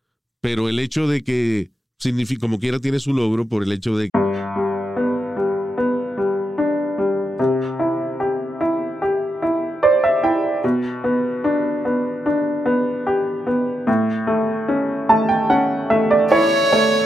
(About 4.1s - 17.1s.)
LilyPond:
<<
  \new Staff \with { instrumentName = "Violin" } { \time 4/4 \key g \major \tempo 4 = 74 r1 | r1 | r1 | r2. cis''4 | }
  \new Staff \with { instrumentName = "Upright piano" } { \time 4/4 \key g \major r1 | r2. d''16 e''16 g''8 | r1 | r4. a''16 g''16 fis''8 e''16 d''16 cis''8 cis''8 | }
  \new Staff \with { instrumentName = "Upright piano" } { \time 4/4 \key g \major g,8 g8 b8 g8 b8 g8 d'8 g8 | c8 e'8 g'8 e'8 g'8 e'8 c''8 e'8 | b,8 b8 d'8 b8 d'8 b8 g'8 b8 | a,8 a8 cis'8 a8 cis'8 a8 e'8 a8 | }
>>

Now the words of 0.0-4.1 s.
pero el hecho de que significa, como quiera tiene su logro por el hecho de